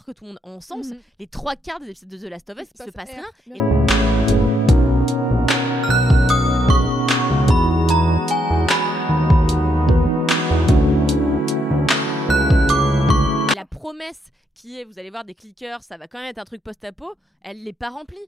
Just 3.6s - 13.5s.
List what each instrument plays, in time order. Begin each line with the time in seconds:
Already playing: tine electric piano A2 A3 C#4 G#4 C#5, brass ensemble C#3 E3 B3 E4, synth bell B5
3.71 analog synth bass C#2
3.88 analog synth bass A1, clap, closed hi-hat
4.27 analog synth bass F#1, tine electric piano A2 A3 C#4 G#4 B4, closed hi-hat
4.67 analog synth bass B1, tine electric piano B2 B3 C#4 D#4 A#4, brass ensemble D#3 C#4 F#4 A#4, kick, closed hi-hat
5.08 closed hi-hat
5.31 analog synth bass A#1
5.48 clap, closed hi-hat
5.84 synth bell F6
5.89 analog synth bass B1, synth bell F#6
6.10 kick
6.29 synth bell D#6, closed hi-hat
6.67 tine electric piano B2 B3 C#4 D#4 G#4, synth bell C#6, kick
7.08 clap, closed hi-hat
7.31 analog synth bass C#2
7.47 analog synth bass E2, tine electric piano E3 B3 D#4 F#4 G#4, brass ensemble F#3 G#3 B3 D#4, synth bell B5, kick, closed hi-hat
7.89 synth bell A#5, closed hi-hat
8.28 synth bell G#5, closed hi-hat
8.50 analog synth bass E2
8.68 synth bell B5, clap, closed hi-hat
9.09 analog synth bass D#2
9.30 kick
9.49 closed hi-hat
9.87 tine electric piano E3 B3 D#4 F#4 B4, kick
10.29 clap, closed hi-hat
10.51 analog synth bass E2
10.67 analog synth bass D2, tine electric piano D3 A3 C#4 E4 F#4, brass ensemble E3 F#3 A3 C#4 E4, kick, closed hi-hat
11.09 closed hi-hat
11.48 closed hi-hat
11.71 analog synth bass D2
11.89 clap, closed hi-hat
12.29 analog synth bass C#2, brass ensemble C#4, synth bell F#6
12.50 kick
12.69 synth bell D6, closed hi-hat
13.07 tine electric piano D3 A3 C#4 E4 G#4, synth bell C#6, kick
13.49 clap, closed hi-hat